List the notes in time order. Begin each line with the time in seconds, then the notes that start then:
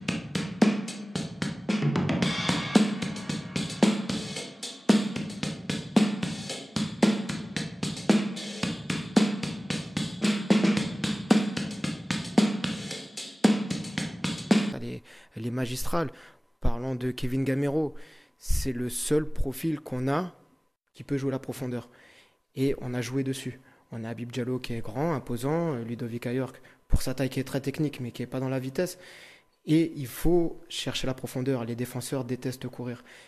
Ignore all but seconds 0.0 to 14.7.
0.08 kick, closed hi-hat
0.35 kick, snare, closed hi-hat
0.62 snare, closed hi-hat
0.88 closed hi-hat
1.16 kick, closed hi-hat
1.42 kick, closed hi-hat
1.69 snare
1.82 high tom
1.96 mid tom
2.09 floor tom
2.22 kick, crash, tambourine
2.49 kick, snare, closed hi-hat, tambourine
2.75 snare, closed hi-hat, tambourine
3.02 kick, closed hi-hat
3.16 closed hi-hat
3.29 kick, closed hi-hat
3.56 kick, closed hi-hat, tambourine
3.70 closed hi-hat
3.83 snare, closed hi-hat, tambourine
4.09 kick, open hi-hat, tambourine
4.36 closed hi-hat, tambourine
4.63 closed hi-hat, tambourine
4.89 snare, closed hi-hat, tambourine
5.16 kick, closed hi-hat
5.30 closed hi-hat
5.43 kick, closed hi-hat
5.70 kick, closed hi-hat, tambourine
5.96 snare, closed hi-hat, tambourine
6.23 kick, open hi-hat, tambourine
6.49 closed hi-hat, tambourine
6.76 kick, snare, closed hi-hat, tambourine
7.03 snare, closed hi-hat, tambourine
7.29 kick, closed hi-hat, tambourine
7.56 kick, closed hi-hat
7.83 kick, closed hi-hat, tambourine
7.97 closed hi-hat
8.09 snare, closed hi-hat, tambourine
8.36 open hi-hat, tambourine
8.63 kick, closed hi-hat, tambourine
8.90 kick, snare, closed hi-hat, tambourine
9.16 snare, closed hi-hat, tambourine
9.43 kick, closed hi-hat, tambourine
9.70 kick, closed hi-hat, tambourine
9.97 kick, closed hi-hat, tambourine
10.24 snare, tambourine
10.50 snare, tambourine
10.64 snare
10.77 kick, closed hi-hat, tambourine
11.04 kick, snare, closed hi-hat, tambourine
11.30 snare, closed hi-hat, tambourine
11.57 kick, closed hi-hat
11.71 closed hi-hat
11.84 kick, closed hi-hat, tambourine
12.11 kick, closed hi-hat, tambourine
12.25 closed hi-hat
12.38 snare, closed hi-hat, tambourine
12.64 kick, open hi-hat, tambourine
12.91 closed hi-hat, tambourine
13.17 closed hi-hat, tambourine
13.44 snare, closed hi-hat, tambourine
13.70 kick, closed hi-hat
13.84 closed hi-hat
13.98 kick, closed hi-hat
14.24 kick, closed hi-hat, tambourine
14.38 closed hi-hat
14.51 snare, closed hi-hat, tambourine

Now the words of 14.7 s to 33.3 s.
elle est, elle est magistrale. Parlant de Kevin Gamero, c'est le seul profil qu'on a qui peut jouer la profondeur. Et on a joué dessus. On a Habib Diallo qui est grand, imposant, Ludovic Ayork pour sa taille qui est très technique mais qui est pas dans la vitesse. Et il faut chercher la profondeur. Les défenseurs détestent courir.